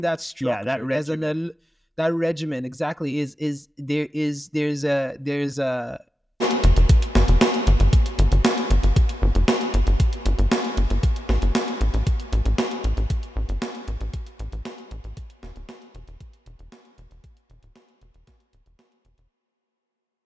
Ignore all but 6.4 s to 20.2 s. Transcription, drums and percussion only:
6.51 closed hi-hat soft
6.64 closed hi-hat medium
6.77 closed hi-hat soft
6.89 kick loud
6.89 closed hi-hat medium
7.02 closed hi-hat soft
7.15 snare medium
7.28 closed hi-hat soft
7.41 snare loud
7.41 closed hi-hat medium
7.54 closed hi-hat soft
7.67 closed hi-hat medium
7.80 closed hi-hat soft
7.93 kick loud
7.93 closed hi-hat medium
8.06 closed hi-hat soft
8.19 closed hi-hat medium
8.32 closed hi-hat soft
8.45 snare loud
8.45 closed hi-hat medium
8.58 closed hi-hat soft
8.71 closed hi-hat medium
8.83 closed hi-hat soft
8.96 kick loud
8.96 closed hi-hat medium
9.09 closed hi-hat soft
9.35 closed hi-hat soft
9.48 snare loud
9.48 closed hi-hat medium
9.61 closed hi-hat soft
9.74 closed hi-hat medium
9.87 closed hi-hat soft
10.00 kick loud
10.00 closed hi-hat medium
10.13 closed hi-hat soft
10.26 closed hi-hat medium
10.39 closed hi-hat soft
10.52 snare loud
10.52 closed hi-hat medium
10.64 closed hi-hat soft
10.77 closed hi-hat medium
10.90 closed hi-hat soft
11.03 kick loud
11.03 closed hi-hat medium
11.16 closed hi-hat soft
11.29 snare medium
11.42 closed hi-hat soft
11.55 snare loud
11.55 closed hi-hat medium
11.68 closed hi-hat soft
11.81 closed hi-hat medium
11.94 closed hi-hat soft
12.07 kick loud
12.07 closed hi-hat medium
12.20 closed hi-hat soft
12.33 closed hi-hat medium
12.45 closed hi-hat soft
12.58 snare loud
12.58 closed hi-hat medium
12.71 closed hi-hat soft
12.84 closed hi-hat medium
12.97 closed hi-hat soft
13.10 kick loud
13.10 closed hi-hat medium
13.23 closed hi-hat soft
13.49 closed hi-hat soft
13.62 snare loud
13.62 closed hi-hat medium
13.75 closed hi-hat soft
13.88 closed hi-hat medium
14.01 closed hi-hat soft
14.14 kick loud
14.14 closed hi-hat medium
14.27 closed hi-hat soft
14.39 closed hi-hat medium
14.52 closed hi-hat soft
14.65 snare loud
14.65 closed hi-hat medium
14.78 closed hi-hat soft
14.91 closed hi-hat medium
15.04 closed hi-hat soft
15.17 kick loud
15.17 closed hi-hat medium
15.30 closed hi-hat soft
15.43 snare medium
15.56 closed hi-hat soft
15.69 snare loud
15.69 closed hi-hat medium
15.82 closed hi-hat soft
15.95 closed hi-hat medium
16.08 closed hi-hat soft
16.20 kick loud
16.20 closed hi-hat medium
16.33 closed hi-hat soft
16.46 closed hi-hat medium
16.59 closed hi-hat soft
16.72 snare loud
16.72 closed hi-hat medium
16.85 closed hi-hat soft
16.98 closed hi-hat medium
17.11 closed hi-hat soft
17.24 kick loud
17.24 closed hi-hat medium
17.37 closed hi-hat soft
17.50 closed hi-hat soft
17.63 closed hi-hat soft
17.76 snare loud
17.76 closed hi-hat medium
17.89 closed hi-hat soft
18.01 closed hi-hat medium
18.14 closed hi-hat soft
18.27 kick loud
18.27 snare medium
18.27 closed hi-hat medium
18.40 closed hi-hat soft
18.53 closed hi-hat medium
18.66 closed hi-hat soft
18.79 snare loud
18.79 closed hi-hat medium
18.92 closed hi-hat soft
19.05 closed hi-hat medium
19.18 closed hi-hat soft

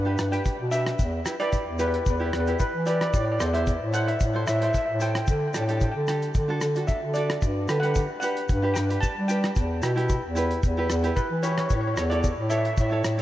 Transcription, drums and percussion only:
0.18 cross-stick medium
0.18 closed hi-hat medium
0.18 shaker medium
0.33 closed hi-hat medium
0.33 shaker soft
0.45 kick medium
0.45 closed hi-hat medium
0.45 shaker medium
0.72 closed hi-hat medium
0.72 shaker medium
0.86 cross-stick medium
0.86 closed hi-hat medium
0.86 shaker soft
0.99 kick medium
0.99 closed hi-hat medium
0.99 shaker medium
1.26 cross-stick medium
1.26 closed hi-hat medium
1.26 shaker medium
1.40 closed hi-hat medium
1.52 kick medium
1.52 closed hi-hat medium
1.52 shaker medium
1.79 closed hi-hat medium
1.79 shaker medium
1.94 closed hi-hat medium
2.06 kick medium
2.06 closed hi-hat medium
2.06 shaker medium
2.33 cross-stick medium
2.33 closed hi-hat medium
2.47 closed hi-hat medium
2.47 shaker soft
2.60 kick medium
2.60 closed hi-hat medium
2.60 shaker medium
2.86 closed hi-hat medium
2.86 shaker medium
3.01 cross-stick medium
3.01 closed hi-hat medium
3.01 shaker soft
3.13 kick loud
3.13 closed hi-hat soft
3.13 shaker medium
3.40 cross-stick medium
3.40 closed hi-hat medium
3.40 shaker medium
3.54 closed hi-hat medium
3.67 kick medium
3.67 closed hi-hat medium
3.67 shaker medium
3.94 closed hi-hat medium
3.94 shaker medium
4.08 closed hi-hat medium
4.20 kick medium
4.20 closed hi-hat medium
4.20 shaker medium
4.47 cross-stick medium
4.47 closed hi-hat medium
4.47 shaker medium
4.61 closed hi-hat medium
4.61 shaker soft
4.74 kick medium
4.74 closed hi-hat medium
4.74 shaker medium
5.00 closed hi-hat medium
5.00 shaker medium
5.15 cross-stick medium
5.15 closed hi-hat medium
5.15 shaker soft
5.27 kick loud
5.27 closed hi-hat medium
5.27 shaker medium
5.54 cross-stick medium
5.54 closed hi-hat medium
5.54 shaker medium
5.69 closed hi-hat medium
5.69 shaker soft
5.81 kick medium
5.81 closed hi-hat medium
5.81 shaker medium
6.08 cross-stick medium
6.08 closed hi-hat medium
6.08 shaker medium
6.22 closed hi-hat soft
6.22 shaker soft
6.34 kick medium
6.34 closed hi-hat medium
6.34 shaker medium
6.61 cross-stick medium
6.61 closed hi-hat medium
6.61 shaker medium
6.75 closed hi-hat medium
6.75 shaker soft
6.88 kick medium
6.88 closed hi-hat medium
6.88 shaker medium
7.14 closed hi-hat medium
7.14 shaker medium
7.30 cross-stick medium
7.30 closed hi-hat medium
7.42 kick medium
7.42 closed hi-hat soft
7.42 shaker medium
7.68 cross-stick medium
7.68 closed hi-hat medium
7.68 shaker medium
7.83 closed hi-hat medium
7.95 kick medium
7.95 closed hi-hat medium
7.95 shaker medium
8.22 closed hi-hat medium
8.22 shaker medium
8.37 closed hi-hat medium
8.49 kick loud
8.49 closed hi-hat medium
8.49 shaker medium
8.76 cross-stick medium
8.76 closed hi-hat medium
8.76 shaker medium
8.90 closed hi-hat medium
8.90 shaker soft
9.03 kick medium
9.03 closed hi-hat medium
9.03 shaker medium
9.29 closed hi-hat medium
9.29 shaker medium
9.43 cross-stick medium
9.43 closed hi-hat medium
9.43 shaker soft
9.56 kick medium
9.56 closed hi-hat medium
9.56 shaker medium
9.82 cross-stick medium
9.82 closed hi-hat medium
9.82 shaker medium
9.97 closed hi-hat medium
10.09 kick medium
10.09 closed hi-hat medium
10.09 shaker medium
10.36 closed hi-hat medium
10.36 shaker medium
10.51 closed hi-hat medium
10.63 kick loud
10.63 closed hi-hat medium
10.63 shaker medium
10.90 cross-stick medium
10.90 closed hi-hat medium
10.90 shaker medium
11.04 closed hi-hat medium
11.04 shaker soft
11.16 kick medium
11.16 closed hi-hat soft
11.16 shaker medium
11.43 closed hi-hat medium
11.43 shaker medium
11.58 cross-stick medium
11.58 closed hi-hat medium
11.70 kick medium
11.70 closed hi-hat medium
11.70 shaker medium
11.97 cross-stick medium
11.97 closed hi-hat medium
11.97 shaker medium
12.11 closed hi-hat medium
12.24 kick medium
12.24 closed hi-hat medium
12.24 shaker medium
12.50 closed hi-hat medium
12.50 shaker medium
12.65 closed hi-hat medium
12.77 kick loud
12.77 closed hi-hat medium
12.77 shaker medium
13.04 cross-stick medium
13.04 closed hi-hat medium
13.04 shaker medium

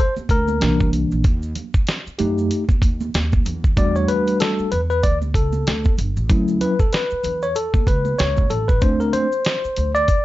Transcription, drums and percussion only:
0.17 high conga medium
0.17 maracas soft
0.29 kick medium
0.29 closed hi-hat medium
0.29 maracas soft
0.48 high conga medium
0.48 maracas medium
0.61 snare loud
0.61 closed hi-hat medium
0.61 maracas medium
0.80 kick medium
0.80 high conga medium
0.80 maracas soft
0.93 closed hi-hat medium
0.93 low conga medium
0.93 maracas soft
1.11 maracas soft
1.24 kick loud
1.24 closed hi-hat medium
1.24 maracas medium
1.43 maracas soft
1.55 closed hi-hat medium
1.55 high conga soft
1.55 low conga medium
1.55 maracas soft
1.74 kick medium
1.74 maracas soft
1.87 snare loud
1.87 closed hi-hat loud
1.87 maracas medium
2.07 maracas soft
2.19 closed hi-hat medium
2.19 low conga medium
2.19 maracas soft
2.38 maracas soft
2.51 closed hi-hat medium
2.51 maracas medium
2.69 kick medium
2.69 high conga medium
2.69 maracas soft
2.82 kick medium
2.82 closed hi-hat medium
2.82 maracas soft
3.01 high conga medium
3.01 maracas soft
3.14 snare loud
3.14 closed hi-hat loud
3.14 maracas medium
3.32 kick medium
3.32 high conga medium
3.32 maracas soft
3.45 closed hi-hat medium
3.45 low conga medium
3.45 maracas soft
3.64 kick medium
3.64 maracas soft
3.77 kick loud
3.77 closed hi-hat medium
3.77 maracas medium
3.96 maracas soft
4.08 closed hi-hat medium
4.08 high conga soft
4.08 low conga soft
4.08 maracas soft
4.27 closed hi-hat soft
4.27 maracas soft
4.40 snare loud
4.40 closed hi-hat medium
4.40 maracas medium
4.59 maracas soft
4.72 closed hi-hat medium
4.72 low conga medium
4.72 maracas soft
4.90 maracas soft
5.03 kick medium
5.03 closed hi-hat medium
5.03 maracas medium
5.22 high conga medium
5.22 maracas soft
5.34 kick medium
5.34 closed hi-hat medium
5.34 maracas soft
5.52 high conga medium
5.52 maracas medium
5.67 snare loud
5.67 closed hi-hat loud
5.67 maracas medium
5.85 kick medium
5.85 high conga medium
5.85 maracas soft
5.98 closed hi-hat medium
5.98 low conga medium
5.98 maracas soft
6.17 maracas soft
6.30 kick loud
6.30 closed hi-hat medium
6.30 maracas medium
6.48 maracas soft
6.61 closed hi-hat medium
6.61 high conga soft
6.61 low conga medium
6.61 maracas soft
6.79 kick medium
6.79 maracas medium
6.93 snare loud
6.93 closed hi-hat loud
6.93 maracas medium
7.11 maracas soft
7.24 closed hi-hat medium
7.24 low conga medium
7.24 maracas soft
7.42 maracas soft
7.55 closed hi-hat medium
7.55 maracas medium
7.74 kick medium
7.74 high conga medium
7.74 maracas soft
7.87 kick loud
7.87 closed hi-hat medium
7.87 maracas soft
8.05 high conga medium
8.05 maracas soft
8.19 snare loud
8.19 closed hi-hat medium
8.19 maracas medium
8.37 kick medium
8.37 high conga medium
8.37 maracas soft
8.50 closed hi-hat medium
8.50 low conga medium
8.50 maracas soft
8.69 kick medium
8.69 maracas soft
8.81 kick loud
8.81 closed hi-hat medium
8.81 maracas medium
9.00 maracas soft
9.13 closed hi-hat medium
9.13 high conga soft
9.13 low conga medium
9.13 maracas soft
9.32 maracas soft
9.45 snare loud
9.45 closed hi-hat loud
9.45 maracas medium
9.64 maracas soft
9.76 closed hi-hat medium
9.76 low conga medium
9.76 maracas soft
9.95 maracas soft
10.08 kick medium
10.08 closed hi-hat medium
10.08 maracas medium

